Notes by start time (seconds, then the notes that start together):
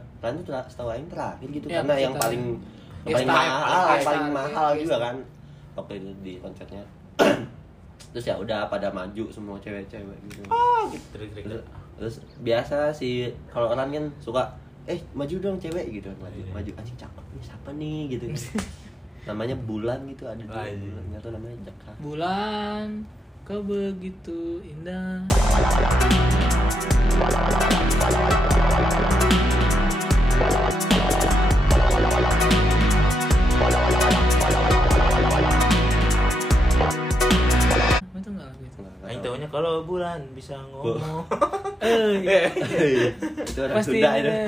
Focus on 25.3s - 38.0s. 25.31 E1 E3 G3 F#4, kick, closed hi-hat, crash, impact
25.51 B1, closed hi-hat
25.71 E1, closed hi-hat
25.91 B1, closed hi-hat
26.01 F#4 G4 E5, shaker
26.11 snare, closed hi-hat
26.31 closed hi-hat
26.41 snare
26.46 A#1
26.51 closed hi-hat, shaker
26.71 closed hi-hat, shaker
26.81 shaker
26.91 E1, kick, closed hi-hat
27.11 closed hi-hat
27.21 E1
27.31 closed hi-hat
27.51 closed hi-hat
27.61 F#4 G4 E5, shaker
27.71 snare, closed hi-hat
27.81 E1
27.91 closed hi-hat, shaker
28.01 B1, shaker
28.11 closed hi-hat
28.31 F#4 G4 E5, kick, closed hi-hat
28.41 E1
28.51 E1, kick, closed hi-hat
28.71 B1, closed hi-hat
28.91 E1, closed hi-hat
29.11 B1, closed hi-hat
29.21 F#4 G4 E5, shaker
29.31 snare, closed hi-hat
29.51 closed hi-hat
29.61 snare
29.71 closed hi-hat, shaker
29.91 closed hi-hat, shaker
30.01 shaker
30.11 E1, kick, closed hi-hat
30.31 closed hi-hat
30.41 G1
30.51 closed hi-hat
30.71 closed hi-hat
30.81 shaker
30.91 F#1, snare, closed hi-hat
31.11 closed hi-hat, shaker
31.21 shaker
31.31 G1, closed hi-hat
31.51 kick, closed hi-hat
31.71 B1 D#3 B3, kick, closed hi-hat
31.91 A1, closed hi-hat
32.11 B1, closed hi-hat
32.31 A1, closed hi-hat
32.41 F#4 B4 D#5, shaker
32.51 snare, closed hi-hat
32.71 closed hi-hat
32.81 snare
32.86 G#1
32.91 closed hi-hat, shaker
33.11 closed hi-hat, shaker
33.21 shaker
33.31 B1, kick, closed hi-hat
33.51 closed hi-hat
33.61 B1
33.71 closed hi-hat
33.91 closed hi-hat
34.01 F#4 B4 D#5, shaker
34.11 snare, closed hi-hat
34.21 B1
34.31 closed hi-hat, shaker
34.41 A1, shaker
34.51 closed hi-hat
34.71 F#4 B4 D#5, kick, closed hi-hat
34.81 B1
34.91 B1, kick, closed hi-hat
35.11 A1, closed hi-hat
35.31 B1, closed hi-hat
35.51 A1, closed hi-hat
35.61 F#4 B4 D#5, shaker
35.71 snare, closed hi-hat
35.91 closed hi-hat
36.01 snare
36.06 G#1
36.11 closed hi-hat, shaker
36.31 closed hi-hat, shaker
36.41 shaker
36.51 B1, kick, closed hi-hat
36.71 closed hi-hat
36.81 D#2
36.91 closed hi-hat
37.11 kick, closed hi-hat
37.21 F#4 B4 D#5, shaker
37.31 B1, snare, closed hi-hat, reverse cymbal
37.51 closed hi-hat, shaker
37.61 shaker
37.71 A1, closed hi-hat
37.91 F#4 B4 D#5, kick, closed hi-hat